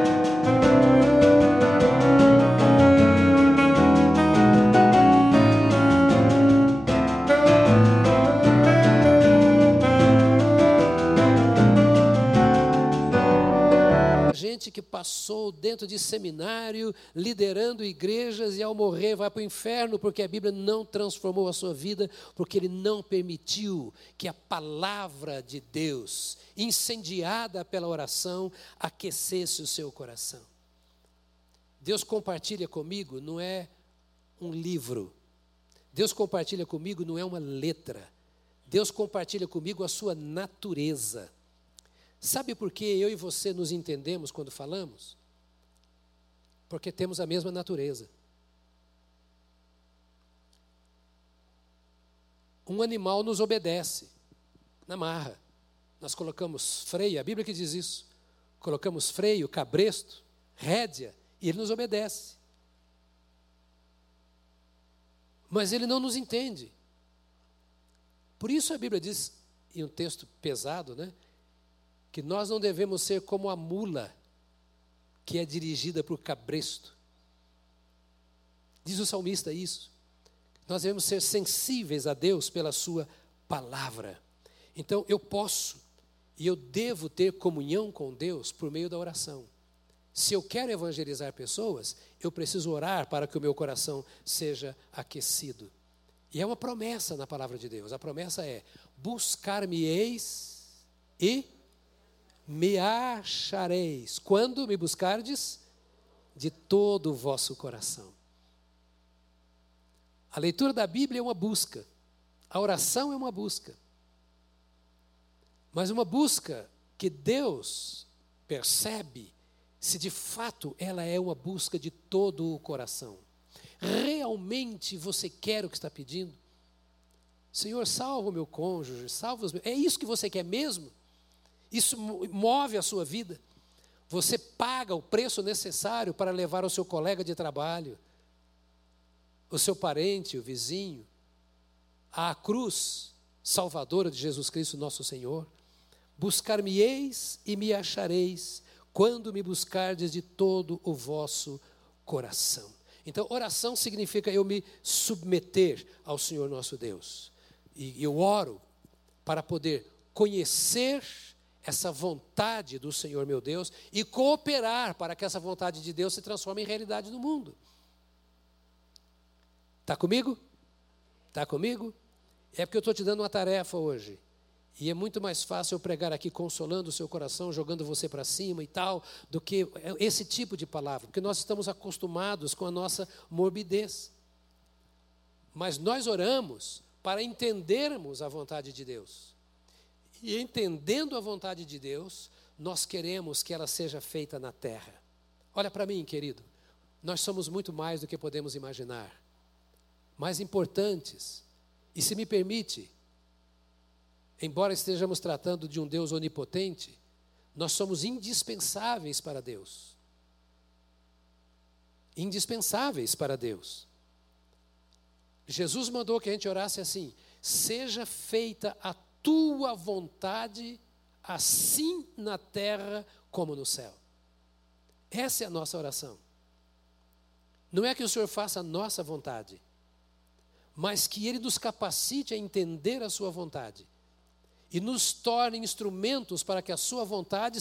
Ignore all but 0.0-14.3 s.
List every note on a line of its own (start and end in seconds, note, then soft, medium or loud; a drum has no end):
0.00 0.39 G1 medium
0.00 0.61 G2 soft
0.00 0.59 F3 soft
0.00 0.59 B3 medium
0.00 0.60 D#4 medium
0.04 snare soft
0.24 snare soft
0.43 0.61 A#1 medium
0.43 1.06 C4 medium
0.43 kick soft
0.43 snare soft
0.62 1.17 C2 loud
0.62 1.38 C3 medium
0.62 1.18 E3 soft
0.62 1.18 D4 medium
0.62 kick medium
0.62 cross-stick medium
0.62 snare soft
0.82 snare soft
1.01 1.43 D4 medium
1.01 snare soft
1.21 1.39 G2 medium
1.21 1.57 E3 medium
1.21 1.57 B3 medium
1.21 1.58 D4 medium
1.21 kick soft
1.21 cross-stick medium
1.21 snare soft
1.40 1.77 G2 medium
1.40 2.17 G2 medium
1.40 1.83 B3 medium
1.40 kick medium
1.40 snare soft
1.60 1.77 E3 medium
1.60 1.77 B3 medium
1.60 1.77 D4 medium
1.60 snare soft
1.80 2.16 C2 medium
1.80 2.18 E3 medium
1.80 2.18 B3 medium
1.80 2.02 C4 medium
1.80 2.18 D4 medium
1.80 cross-stick medium
1.80 snare soft
1.99 2.41 C#4 medium
1.99 kick soft
1.99 snare soft
2.19 2.74 B1 loud
2.19 2.95 B2 medium
2.19 2.44 D#3 medium
2.19 2.45 A3 medium
2.19 2.45 C#4 medium
2.19 kick medium
2.19 snare soft
2.39 2.81 D#4 loud
2.39 snare soft
2.58 2.84 D#3 medium
2.58 2.84 A3 medium
2.58 2.84 C#4 medium
2.58 cross-stick medium
2.58 snare soft
2.78 2.96 F#2 medium
2.78 3.57 C#4 loud
2.78 kick soft
2.78 snare soft
2.97 3.34 F#2 medium
2.97 3.74 F#2 medium
2.97 3.73 D#3 medium
2.97 3.73 A3 medium
2.97 3.73 C#4 medium
2.97 kick medium
2.97 cross-stick medium
2.97 snare soft
3.17 snare soft
3.36 3.73 D#2 medium
3.36 snare soft
3.56 4.11 C#4 medium
3.56 kick soft
3.56 snare soft
3.75 4.30 E2 loud
3.75 4.52 E3 medium
3.75 4.31 G#3 medium
3.75 4.31 D#4 medium
3.75 4.32 F#4 medium
3.75 kick medium
3.75 cross-stick medium
3.75 snare soft
3.95 snare soft
4.14 4.56 D#4 medium
4.14 snare soft
4.34 4.52 B1 medium
4.34 4.70 G#3 medium
4.34 4.70 D#4 medium
4.34 4.71 F#4 medium
4.34 kick soft
4.34 cross-stick medium
4.34 snare soft
4.53 4.90 B1 medium
4.53 4.96 B3 medium
4.53 kick medium
4.53 snare soft
4.73 4.90 G#3 medium
4.73 4.90 D#4 medium
4.73 4.90 F#4 medium
4.73 snare soft
4.92 5.29 A#1 medium
4.92 5.19 G#3 medium
4.92 5.32 C#4 medium
4.92 5.19 D#4 medium
4.92 5.19 F#4 medium
4.92 cross-stick medium
4.92 snare soft
5.12 kick soft
5.12 snare soft
5.31 5.86 A1 loud
5.31 6.08 A2 medium
5.31 5.68 G3 medium
5.31 5.68 C#4 medium
5.31 5.73 D#4 medium
5.31 5.68 F4 medium
5.31 kick medium
5.31 snare soft
5.51 snare soft
5.70 5.96 G3 soft
5.70 6.13 C#4 medium
5.70 5.96 C#4 soft
5.70 5.97 F4 medium
5.70 cross-stick medium
5.70 snare soft
5.90 6.08 F2 medium
5.90 kick soft
5.90 snare soft
6.09 6.28 F2 medium
6.09 6.86 A2 medium
6.09 6.62 G3 soft
6.09 6.32 C4 medium
6.09 6.62 C#4 medium
6.09 6.63 F4 medium
6.09 kick medium
6.09 cross-stick medium
6.09 snare soft
6.29 6.47 A1 medium
6.29 6.69 C#4 medium
6.29 snare soft
6.49 6.66 C2 medium
6.49 snare soft
6.68 6.85 C#2 medium
6.68 kick soft
6.68 snare soft
6.87 7.42 D2 loud
6.87 7.64 D3 medium
6.87 7.26 F3 medium
6.87 7.27 C4 soft
6.87 7.27 E4 medium
6.87 kick medium
6.87 cross-stick medium
6.87 snare soft
7.07 snare soft
7.27 7.69 D4 loud
7.27 snare soft
7.46 7.64 A1 medium
7.46 8.01 F3 medium
7.46 8.02 E4 medium
7.46 kick soft
7.46 cross-stick medium
7.46 snare soft
7.65 8.02 A1 medium
7.65 8.42 A2 medium
7.65 8.07 B3 medium
7.65 kick medium
7.65 snare soft
7.84 snare soft
8.04 8.41 A1 medium
8.04 8.31 F3 medium
8.04 8.31 C4 medium
8.04 8.28 C4 medium
8.04 8.31 E4 medium
8.04 cross-stick medium
8.04 snare soft
8.24 8.64 D4 loud
8.24 kick soft
8.24 snare soft
8.43 8.98 B1 loud
8.43 9.20 B2 medium
8.43 8.69 F3 medium
8.43 8.69 A3 medium
8.43 8.69 D4 medium
8.43 kick medium
8.43 snare soft
8.63 9.01 E4 loud
8.63 snare soft
8.82 9.19 F3 medium
8.82 9.19 A3 medium
8.82 9.19 D4 medium
8.82 cross-stick medium
8.82 snare soft
9.01 9.20 F2 medium
9.01 9.77 D4 loud
9.01 kick soft
9.01 snare soft
9.21 9.58 A#1 medium
9.21 9.98 A#2 medium
9.21 9.74 E3 medium
9.21 9.75 G#3 medium
9.21 9.75 D4 medium
9.21 kick medium
9.21 cross-stick medium
9.21 snare soft
9.41 snare soft
9.60 9.97 F2 medium
9.60 snare soft
9.80 10.41 C4 medium
9.80 kick soft
9.80 snare soft
9.99 10.54 A1 loud
9.99 10.75 A2 medium
9.99 10.39 G3 medium
9.99 10.39 C4 medium
9.99 10.39 E4 medium
9.99 kick medium
9.99 cross-stick medium
9.99 snare soft
10.19 snare soft
10.39 10.81 D4 medium
10.39 snare soft
10.58 10.76 E2 medium
10.58 11.13 G3 medium
10.58 11.14 E4 medium
10.58 kick soft
10.58 cross-stick medium
10.58 snare soft
10.78 11.14 E2 medium
10.78 11.54 E3 medium
10.78 11.18 B3 medium
10.78 kick medium
10.78 snare soft
10.98 snare soft
11.16 11.53 A1 medium
11.16 11.43 G3 medium
11.16 11.43 C4 medium
11.16 11.38 C4 medium
11.16 11.43 E4 medium
11.16 cross-stick medium
11.16 snare soft
11.36 11.75 A#3 medium
11.36 kick soft
11.36 snare soft
11.56 12.10 A#1 loud
11.56 12.32 A#2 medium
11.56 11.81 G#3 medium
11.56 11.81 C4 soft
11.56 11.81 D4 medium
11.56 kick medium
11.56 snare soft
11.75 12.12 D4 medium
11.75 snare soft
11.94 12.20 G#3 soft
11.94 12.20 C4 soft
11.94 12.20 D4 medium
11.94 cross-stick medium
11.94 snare soft
12.14 12.32 C2 medium
12.14 12.89 C4 medium
12.14 kick soft
12.14 snare soft
12.33 12.70 D2 medium
12.33 13.10 D3 medium
12.33 13.09 A3 medium
12.33 13.09 C4 medium
12.33 13.09 F#4 medium
12.33 kick medium
12.33 cross-stick medium
12.33 snare soft
12.53 snare soft
12.73 13.09 D2 medium
12.73 snare soft
12.92 kick soft
12.92 snare soft
13.12 13.30 G1 medium
13.12 13.88 G2 soft
13.12 13.67 F#3 medium
13.12 13.52 B3 medium
13.12 13.67 B3 medium
13.12 13.68 D4 medium
13.31 13.85 G1 medium
13.51 13.91 D4 medium
13.71 14.26 F#3 medium
13.71 14.26 B3 medium
13.71 14.26 D4 medium
13.90 14.32 D2 medium
13.90 14.32 D3 medium
13.90 14.16 E4 medium
14.15 14.32 D4 medium
14.29 14.32 F#3 medium
14.29 14.32 B3 medium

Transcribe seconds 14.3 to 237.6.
gente que passou dentro de seminário, liderando igrejas e ao morrer vai para o inferno porque a Bíblia não transformou a sua vida, porque ele não permitiu que a palavra de Deus, incendiada pela oração, aquecesse o seu coração. Deus compartilha comigo não é um livro, Deus compartilha comigo não é uma letra. Deus compartilha comigo a sua natureza. Sabe por que eu e você nos entendemos quando falamos? Porque temos a mesma natureza. Um animal nos obedece na marra. Nós colocamos freio, a Bíblia que diz isso. Colocamos freio, cabresto, rédea, e ele nos obedece. Mas ele não nos entende. Por isso a Bíblia diz, em um texto pesado, né, que nós não devemos ser como a mula que é dirigida por cabresto. Diz o salmista isso. Nós devemos ser sensíveis a Deus pela Sua palavra. Então eu posso e eu devo ter comunhão com Deus por meio da oração. Se eu quero evangelizar pessoas, eu preciso orar para que o meu coração seja aquecido. E é uma promessa na palavra de Deus. A promessa é: buscar-me-eis e me achareis. Quando me buscardes? De todo o vosso coração. A leitura da Bíblia é uma busca. A oração é uma busca. Mas uma busca que Deus percebe se de fato ela é uma busca de todo o coração. Realmente você quer o que está pedindo? Senhor, salva o meu cônjuge, salva os meus. É isso que você quer mesmo? Isso move a sua vida? Você paga o preço necessário para levar o seu colega de trabalho, o seu parente, o vizinho, à cruz salvadora de Jesus Cristo, nosso Senhor? Buscar-me-eis e me achareis, quando me buscardes de todo o vosso coração. Então, oração significa eu me submeter ao Senhor nosso Deus. E eu oro para poder conhecer essa vontade do Senhor meu Deus e cooperar para que essa vontade de Deus se transforme em realidade no mundo. Está comigo? Está comigo? É porque eu estou te dando uma tarefa hoje. E é muito mais fácil eu pregar aqui consolando o seu coração, jogando você para cima e tal, do que esse tipo de palavra, porque nós estamos acostumados com a nossa morbidez. Mas nós oramos para entendermos a vontade de Deus. E entendendo a vontade de Deus, nós queremos que ela seja feita na terra. Olha para mim, querido, nós somos muito mais do que podemos imaginar, mais importantes. E se me permite, embora estejamos tratando de um Deus onipotente, nós somos indispensáveis para Deus. Indispensáveis para Deus. Jesus mandou que a gente orasse assim: seja feita a tua vontade, assim na terra como no céu. Essa é a nossa oração. Não é que o Senhor faça a nossa vontade, mas que Ele nos capacite a entender a Sua vontade e nos torne instrumentos para que a Sua vontade